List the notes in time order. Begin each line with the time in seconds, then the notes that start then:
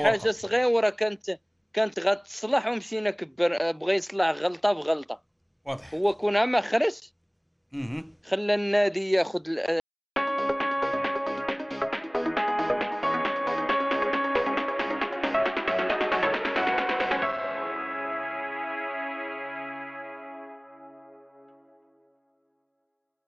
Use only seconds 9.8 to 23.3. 10.16 C#3 C#4 D#4 G#4 C#5, kick, snare, closed hi-hat, riser
10.27 C#4 D#4, closed hi-hat
10.38 C#2 C#4, open hi-hat
10.49 C#4 G#4 C#5, closed hi-hat
10.60 C#4 D#4 C#5, kick, snare, closed hi-hat
10.71 C#4, closed hi-hat
10.82 C#2 C#4 G#4 B4, open hi-hat
10.93 G#1 C#4 D#4, closed hi-hat
11.04 kick, snare, closed hi-hat
11.15 C#4 G#4 C#5, closed hi-hat
11.26 C#2 C#4 D#4, open hi-hat
11.37 C#4, closed hi-hat
11.48 C#4 G#4 C#5, kick, snare, closed hi-hat
11.60 C#4 D#4, closed hi-hat
11.71 C#2 C#4, open hi-hat
11.82 C#4 G#4 E5, closed hi-hat
11.93 E3 B3 D#4 E4, kick, snare, closed hi-hat
12.04 E4, closed hi-hat
12.15 E2 B3 G#4 E5, open hi-hat
12.26 D#4 E4, closed hi-hat
12.37 G#3 G#4 E5, kick, snare, closed hi-hat
12.48 B3 E4, closed hi-hat
12.59 E2 D#4 E4, kick, open hi-hat
12.70 B1 B4 D#5, closed hi-hat
12.81 B3, kick, snare, closed hi-hat
12.92 D#4, open hi-hat
13.03 E2 C#4 C#5, open hi-hat
13.14 B3, closed hi-hat
13.25 D#4, kick, snare, closed hi-hat
13.36 closed hi-hat
13.47 E2 B3, open hi-hat
13.58 D#4, closed hi-hat
13.69 C#3 C#4 G#4 C#5, kick, snare, closed hi-hat
13.80 C#4, closed hi-hat
13.91 C#2 C#4 D#4, snare, open hi-hat
14.02 G#4 C#5, closed hi-hat
14.13 C#4 C#5, kick, snare, closed hi-hat
14.24 C#4 D#4, closed hi-hat
14.35 C#2 G#4 B4, snare, open hi-hat
14.46 G#1 C#4, closed hi-hat
14.57 C#4 D#4, kick, snare, closed hi-hat
14.68 G#4 C#5, closed hi-hat
14.79 C#2 C#4, snare, open hi-hat
14.90 C#4 D#4, closed hi-hat
15.01 G#4 C#5, kick, snare, closed hi-hat
15.12 C#4, closed hi-hat
15.23 C#2 C#4 D#4, snare, open hi-hat
15.34 C#5 E5, closed hi-hat
15.45 E3 F#3 C#4 F#4 A4, kick, snare, closed hi-hat
15.57 E4 F#4, snare, closed hi-hat
15.68 F#2 C#5 E5, snare, open hi-hat
15.79 C#4 F#4, snare, closed hi-hat
15.90 D#4 E4 F#4 D#5, kick, snare, closed hi-hat
16.01 F#4, snare, closed hi-hat
16.12 F#2 C#4 F#4, kick, snare, open hi-hat
16.23 C#2 E4 A4 C#5, snare, closed hi-hat
16.34 kick, snare, closed hi-hat
16.45 C#4, snare, open hi-hat
16.56 F#2 E4 F#4 F#5, snare, open hi-hat
16.67 snare, closed hi-hat
16.78 C#4, kick, snare, closed hi-hat
16.89 E4, snare, closed hi-hat
17.00 F#1, snare, open hi-hat
17.11 C#4, snare
17.22 C#2 C#3 C#4 E4 G#4 C#5 E5, kick, floor tom, crash, impact